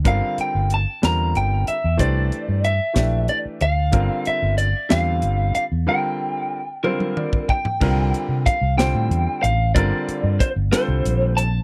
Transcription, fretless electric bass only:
X:1
M:6/8
L:1/16
Q:3/8=62
K:Gdor
V:1 name="Fretless electric bass" clef=bass
G,,, z2 G,,,2 z E,,2 G,,,2 z E,, | C,,2 z G,,2 z B,,,2 z2 D,,2 | G,,, z2 G,,,2 z E,,2 G,,,2 z E,, | z12 |
C,,2 z C, z C,,2 A,, E,, z A,,,2 | G,,, z2 G,, z G,,, z C,, B,,,4 |]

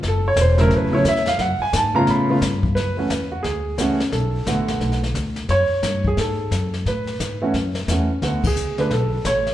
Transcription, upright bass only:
X:1
M:4/4
L:1/8
Q:"Swing" 1/4=176
K:F#m
V:1 name="Upright bass" clef=bass
F,,,2 E,,,2 A,,,2 E,,2 | F,, z G,,2 A,,2 =G,,2 | F,,2 E,,2 D,,2 C,,2 | B,,,2 A,,,2 B,,,2 D,,2 |
F,, z =G,,2 ^G,,2 F,,2 | A,,2 G,,2 F,,2 E,,2 | D,,2 C,,2 B,,,2 A,,,2 |]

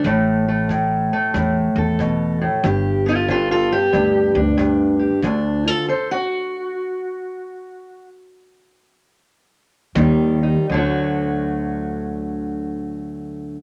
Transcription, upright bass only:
X:1
M:4/4
L:1/8
Q:"Swing" 1/4=92
K:Ador
V:1 name="Upright bass" clef=bass
A,,,4 E,, E,,3 | G,,,4 D,, D,,3 | D,,2 z6 | z6 _E,,2 |
D,,8 |]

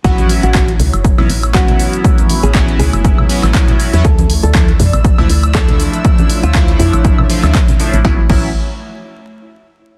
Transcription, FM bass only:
X:1
M:4/4
L:1/16
Q:"Swing 16ths" 1/4=120
K:A
V:1 name="FM bass" clef=bass
A,,,3 A,,, A,,,2 C,, F,,,2 A,,, A,,,4- A,,, z | z3 A,,, A,,,2 C,, F,,,2 z2 A,,, z3 E,, | D,,3 D,, D,,2 =F,, A,,,2 D,, D,,4- D,, z | z3 D,, D,,2 =F,, A,,,2 z2 D,, z3 A,,, |
A,,, z A,,,2 z12 |]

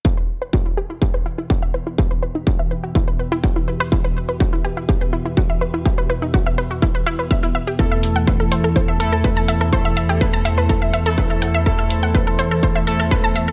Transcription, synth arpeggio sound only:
X:1
M:4/4
L:1/16
Q:1/4=124
K:Em
V:1 name="Synth arpeggio sound"
E B z B F E G E G B E E F e B E | G B B ^D F e B F E B B E F E B B | E B z B F E G E G B E E F e B E | G B B ^D F e B F E B E B e E e G |
A e z f B A c A c e A A B a e A | c e e G B a e B A e e A B A f e | A e z f B A c A c e A A B a e A |]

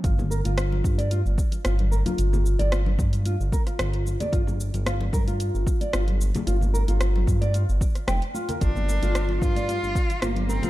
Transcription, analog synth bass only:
X:1
M:4/4
L:1/16
Q:"Swing 16ths" 1/4=112
K:Gm
V:1 name="Analog synth bass" clef=bass
G,,,3 G,,,3 G,,3 G,,, z2 G,,,3 z | G,,,3 G,,,3 G,,3 G,,, z2 G,,,3 z | G,,,3 G,,,3 G,,3 G,,, z2 G,,,3 z | G,,,3 G,,,3 G,,3 G,,, z2 F,,, z3 |
G,,,3 G,,,3 G,,3 G,,, z2 G,,,3 z |]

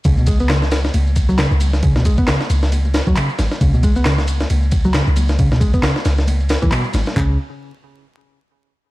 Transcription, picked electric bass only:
X:1
M:4/4
L:1/16
Q:"Swing 16ths" 1/4=135
K:Bdor
V:1 name="Picked electric bass" clef=bass
C, B,, G, B, C, z6 F, C, z3 | C, B,, G, B, C, z6 F, C, z3 | C, B,, G, B, C, z6 F, C, z3 | C, B,, G, B, C, z6 E, B,, z3 |
C,2 z12 z2 |]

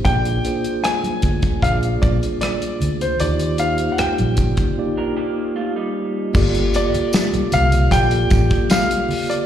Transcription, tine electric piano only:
X:1
M:4/4
L:1/8
Q:1/4=76
K:Gm
V:1 name="Tine electric piano"
[B,DF_Ad] [B,DFAc]3 [B,DFAd]4 | [B,EFGd] [B,EFGc]3 [B,EFGd]4 | [B,FGAd]4 [B,FGAd]4 |]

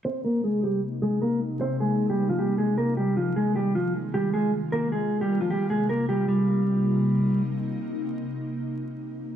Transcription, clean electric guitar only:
X:1
M:4/4
L:1/16
Q:1/4=154
K:Cm
V:1 name="Clean electric guitar"
[Cc]2 [B,B]2 [A,A]2 [G,G]2 z2 [A,A]2 [B,B]2 z2 | [Cc]2 [A,A]3 [G,G]2 [F,F] [G,G]2 [A,A]2 [B,B]2 [G,G]2 | [F,F]2 [A,A]2 [G,G]2 [F,F]2 z2 [G,G]2 [A,A]2 z2 | [B,B]2 [A,A]3 [G,G]2 [F,F] [G,G]2 [A,A]2 [B,B]2 [G,G]2 |
G,12 z4 | z16 |]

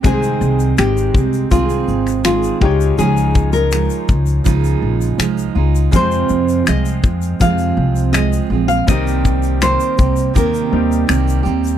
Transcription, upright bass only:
X:1
M:4/4
L:1/16
Q:1/4=82
K:Dblyd
V:1 name="Upright bass" clef=bass
C,,2 C,,2 A,,,2 C,,2 C,,2 A,,,4 D,,2 | D,,4- D,, z D,,2 D,,2 B,,,2 C,,2 D,,2 | F,,2 F,,2 C,,2 F,,2 F,,2 C,,4 B,,,2 | C,,4- C,, z C,,2 E,,2 E,,2 C,,2 E,,2 |]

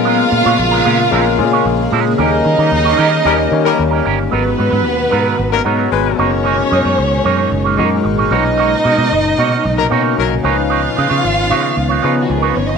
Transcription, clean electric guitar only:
X:1
M:4/4
L:1/16
Q:1/4=113
K:G#dor
V:1 name="Clean electric guitar"
[G,CEA] z2 [G,CEc] z [G,CEA] [G,CEA] z [G,CEA]2 z [G,CEc] z2 [G,CEA]2 | [A,C=GA] z2 [A,CGA] z [A,CGc] [A,CGA] z [A,CGA] z2 [A,CGA] z [A,CGA] [A,CGA] z | [F,B,DA] z [F,B,DB] [F,B,DB] z2 [F,B,DA] [F,B,DA] z2 [F,B,DA] [F,B,DA] z2 [A,DGc] z | [A,DGc] z [A,DGd] [A,DGc] z2 [A,DGc] [A,DGc] z [A,DGc] [A,DGc] z2 [A,DGc] [A,DFc] z |
[A,DFc] z [A,DFd] [A,DFd] z2 [A,DFc] [A,DFc] z2 [A,DFc] [A,DFc] z2 [B,DEc] z | [B,DEc] z [B,DEd] [B,DEc] z2 [B,DEc] [B,DEc] z [B,DEc] [B,DEc] z2 [B,DEc] z2 |]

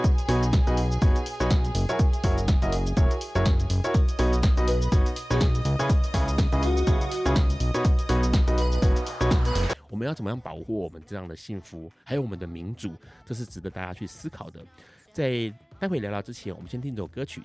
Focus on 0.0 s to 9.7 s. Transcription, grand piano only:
X:1
M:4/4
L:1/16
Q:"Swing 16ths" 1/4=123
K:B
V:1 name="Grand piano"
z2 [B,,DFBc] z2 [B,,DFBd] z2 [B,,DFBc] z2 [B,,DFBc] z3 [F,EFAc] | z2 [F,EFAc] z2 [F,EFAd] z2 [F,EFAc] z2 [F,EFAc] z3 [EFAc] | z2 [B,,DFBc] z2 [B,,DFBd] z2 [B,,DFBc] z2 [B,,DFBc] z3 [C,EGBc] | z2 [C,EGBc] z2 [C,EGBd] z2 [C,EGBc] z2 [C,EGBc] z3 [B,,DFBc] |
z2 [B,,DFBc] z2 [B,,DFBd] z2 [B,,DFBc] z2 [B,,DFBc] z3 [F,EFAc] |]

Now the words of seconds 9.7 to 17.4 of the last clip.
我们要怎么样保护我们这样的幸福，还有我们的民主？这是值得大家去思考的。在待会聊聊之前，我们先听这首歌曲。